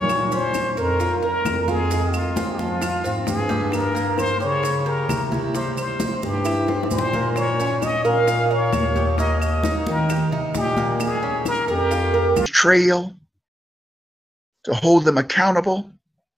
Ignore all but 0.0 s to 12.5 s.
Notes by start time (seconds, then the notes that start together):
Already playing: A#2 C#5
0.01 low conga
0.09 high bongo, high conga, claves, maracas
0.32 C#4 C5, high conga, maracas
0.54 high bongo, high conga, claves, maracas
0.77 F2 A#4, high conga, maracas
1.00 F4, high bongo, high conga, maracas
1.22 A#4, high conga
1.45 F2, high bongo, low bongo, high conga, claves, maracas
1.68 F4 G#4, high conga, maracas
1.91 G#3, high bongo, high conga, maracas
2.14 F4, high conga, claves, maracas
2.36 C4, high bongo, high conga, maracas
2.53 G4
2.59 F3 F4, high bongo, high conga, maracas
2.82 F4, high bongo, high conga, claves, maracas
3.04 G#2 C4, high bongo, high conga, maracas
3.27 G2 G#4, high bongo, low bongo, high conga, maracas
3.49 G3, high bongo, high conga, maracas
3.72 A#4, high bongo, high conga, claves, maracas
3.95 A#3, high conga, maracas
4.18 C5, high bongo, high conga, claves, maracas
4.40 C#3 G4 C#5, high conga, maracas
4.63 C#4, high bongo, high conga, maracas
4.86 G4 A#4, high conga
5.08 C3, high bongo, low bongo, high conga, claves, maracas
5.32 E4, high conga, maracas
5.55 G3 C5, high bongo, high conga, maracas
5.77 C5, high conga, claves, maracas
6.00 C4, high bongo, high conga, maracas
6.22 G2 G4, high bongo, high conga, maracas
6.45 E4, high bongo, high conga, claves, maracas
6.68 C4, high bongo, high conga
6.83 high bongo
6.90 A#2 C5, high conga, maracas
6.99 low bongo
7.13 A#3, low bongo, high conga, maracas
7.36 C#5, high bongo, high conga, claves, maracas
7.59 C#4, high conga, maracas
7.82 D#5, high bongo, high conga, claves, maracas
8.04 A#2 A#4 F5, high conga, maracas
8.27 F4, high bongo, high conga, maracas
8.51 A#4 C#5, high conga
8.73 D#2, high bongo, low bongo, high conga, claves, maracas
8.96 G4, high conga, maracas
9.18 A#3 D#5, high bongo, high conga, maracas
9.41 D#5, high conga, claves, maracas
9.63 D#4, high bongo, high conga, maracas
9.86 D#3 A#4, high bongo, high conga, maracas
10.09 G4, high bongo, high conga, claves, maracas
10.32 C3 D#4, high bongo, high conga
10.54 A#2 G4, high bongo, low bongo, high conga, maracas
10.77 A#3, high bongo, high conga, maracas
11.00 G#4, high bongo, high conga, claves, maracas
11.23 C#4, high conga
11.45 A#4, high bongo, high conga, claves, maracas
11.68 F2 G4 A#4, high conga, maracas
11.91 F4, high bongo, high conga, maracas
12.14 A#4, high conga
12.36 C2 F4, high bongo, low bongo, high conga, claves, maracas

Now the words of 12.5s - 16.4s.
trail to hold them accountable